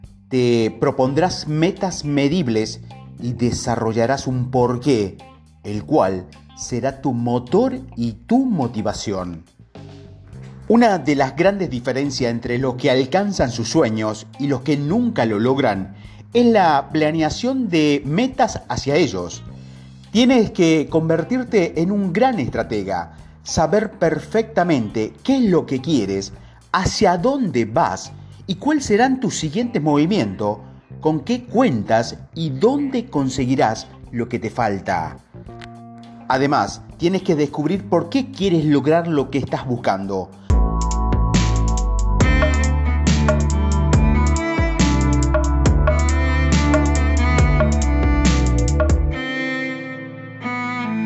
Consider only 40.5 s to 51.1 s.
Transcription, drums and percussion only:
40.81 closed hi-hat
40.91 closed hi-hat
41.13 kick
41.34 snare, closed hi-hat
41.56 closed hi-hat
41.68 closed hi-hat
41.77 closed hi-hat
41.99 closed hi-hat
42.20 kick, closed hi-hat
42.42 low woodblock
42.54 closed hi-hat
42.64 closed hi-hat
43.07 snare, closed hi-hat
43.28 closed hi-hat, low woodblock
43.40 closed hi-hat
43.50 closed hi-hat
43.72 closed hi-hat
43.93 kick, closed hi-hat
44.27 closed hi-hat
44.36 closed hi-hat
44.58 kick
44.79 snare, closed hi-hat
45.01 closed hi-hat
45.13 closed hi-hat
45.23 closed hi-hat
45.34 low woodblock
45.44 closed hi-hat
45.66 kick, closed hi-hat
45.87 low woodblock
45.99 closed hi-hat
46.09 closed hi-hat
46.52 snare, closed hi-hat
46.74 closed hi-hat, low woodblock
46.86 closed hi-hat
46.95 closed hi-hat
47.17 closed hi-hat
47.38 kick, closed hi-hat
47.60 low woodblock
47.72 closed hi-hat
47.82 closed hi-hat
48.03 kick
48.25 snare, closed hi-hat
48.46 closed hi-hat
48.58 closed hi-hat
48.68 closed hi-hat
48.80 low woodblock
48.89 kick, closed hi-hat

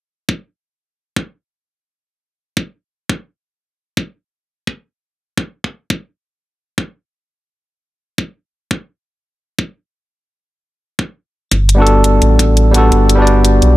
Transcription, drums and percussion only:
0.29 kick
1.16 kick
2.57 kick
3.09 kick
3.97 kick
4.67 kick
5.38 kick
5.64 kick
5.90 kick
6.78 kick
8.18 kick
8.71 kick
9.59 kick
10.99 kick
11.52 kick, closed hi-hat
11.69 closed hi-hat
11.87 closed hi-hat
12.04 closed hi-hat
12.22 closed hi-hat
12.39 kick, closed hi-hat
12.57 closed hi-hat
12.74 closed hi-hat
12.92 closed hi-hat
13.10 closed hi-hat
13.27 closed hi-hat
13.45 closed hi-hat
13.62 closed hi-hat

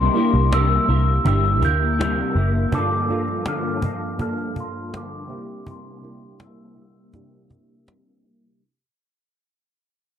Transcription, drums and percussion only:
0.16 cajon slap
0.34 cajon slap
0.53 cajon slap
0.90 cajon slap
1.26 cajon bass, cajon slap
1.45 cajon slap
1.62 cajon bass
2.01 cajon slap
2.36 cajon slap
2.72 cajon bass
3.10 cajon slap
3.28 cajon slap
3.46 cajon slap
3.82 cajon bass
4.19 cajon bass, cajon slap
4.38 cajon slap
4.56 cajon bass
4.94 cajon slap
5.30 cajon slap
5.67 cajon bass
6.04 cajon slap
6.23 cajon slap
6.40 cajon slap
6.78 cajon slap
7.14 cajon bass, cajon slap
7.51 cajon bass
7.88 cajon slap
8.24 cajon slap

